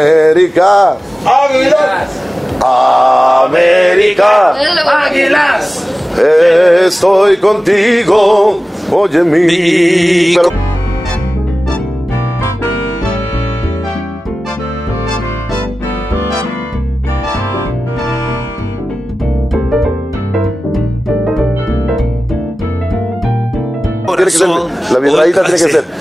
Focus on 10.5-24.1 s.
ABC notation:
X:1
M:4/4
L:1/8
Q:"Swing" 1/4=194
K:Cmix
V:1 name="Trumpet section"
z3 [^Fc^da] z3 [EB=da] | z8 | [G^cea] z4 [Gceg]3 | z [Fcda] z3 [Fcda] z2 |
[F=Bea] z4 [FBeg] z2 | z3 [EBda]3 z2 | [EBda]3 z4 z | z8 |
z8 | z8 | z8 |]
V:2 name="Grand piano"
z4 z [A,C^D_A] z [=D,G,CE]- | [D,G,CE]2 z3 [D,G,CE]3 | [G,A,^CE] z3 [G,A,CE] z3 | [G,CFA] z3 [G,CFA]3 z |
[A,DG=B] z3 [A,DGB] z3 | z4 z [C,F,B,D]3 | z4 z [D,G,CE] z2 | z2 [CGAc] [DABd] [CGAc]3 [EBce] |
z4 [GAd] [_EAc_e] [DGAd]2- | [DGAd] [EBce] z4 z e- | e f g3 e2 _e |]
V:3 name="Grand piano"
z8 | z8 | z8 | z8 |
z8 | z8 | z8 | [E,A,B,D] z6 z |
z [_E,G,A,D] z2 [E,G,A,D] z3 | [E,A,B,D]3 z [E,A,B,D] z3 | [A,B,F] z3 [A,B,DE]3 z |]
V:4 name="Saxophone section"
[F,=B,D_A] [^D,=A,C^F]4 z3 | z2 [E,B,DG]2 [B,EGc] [G,DEB]3 | [G,^CEA]6 z2 | z2 [F,CDA]2 [CFAd]2 [A,DFc]2 |
z2 [F,=B,DA]2 [B,FAd]2 [A,DF=B]2 | z2 [E,B,DG]2 [B,EGc]2 z [G,DEB]- | [G,DEB]6 z2 | z8 |
z8 | z8 | z8 |]
V:5 name="Saxophone section"
z8 | z8 | z8 | z8 |
z8 | z8 | z8 | z6 [E,B,DA]2 |
z6 z [E,DA]- | [E,DA]2 z4 [E,B,DA]2 | z6 [E,DA]2 |]
V:6 name="Hollow-body jazz guitar"
[^F,,^D,A,C] z [F,,D,A,C] z [F,,D,A,C] z [F,,D,A,C] z | [C,B,EA] z [C,B,EA] z [C,B,EA] z [C,B,EA] z | [A,,G,^CE] z [A,,G,CE] z [A,,G,CE] z [A,,G,CE] z | [D,A,CF] z [D,A,CF] z [D,A,CF] z [D,A,CF] z |
[G,,F,=B,E] z [G,,F,B,E] z [G,,F,B,E] z [G,,F,B,E] z | [C,B,EA] z [C,B,EA] z [C,B,EA] z [C,B,EA] z | [C,B,EA] z [C,B,EA] z [C,B,EA] z [C,B,EA] z | [C,B,EA] z [C,B,EA] z [C,B,EA] z [C,B,EA] z |
[F,,_E,A,D] z [F,,E,A,D] z [F,,E,A,D] z [F,,E,A,D] z | [C,B,EA] z [C,B,EA] z [C,B,EA] z [C,B,EA] z | [G,DFB] z [G,DFB] z [C,B,EA] z [C,B,EA] z |]
V:7 name="Upright bass" clef=bass
^F,,,2- (3F,,, A,,, =F,,, C,,4 | C,,2 =B,,,2 G,,,4 | A,,,2 B,,,2 E,,4 | D,,4 A,,,4 |
G,,,4 D,,4 | C,,3 z G,,,2 =B,,,2 | E,,,3 z G,,,3 _D,, | C,,2 (3D,, C,, B,,, E,,2 G,,2 |
F,,2 B,,,2 A,,,2 =B,,,2 | C,,2 B,,,2 D,,2 F,,2 | G,,2 B,,2 C,2 A,,2 |]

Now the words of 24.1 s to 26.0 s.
corazón. Tiene que ser, la vibradita tiene que ser.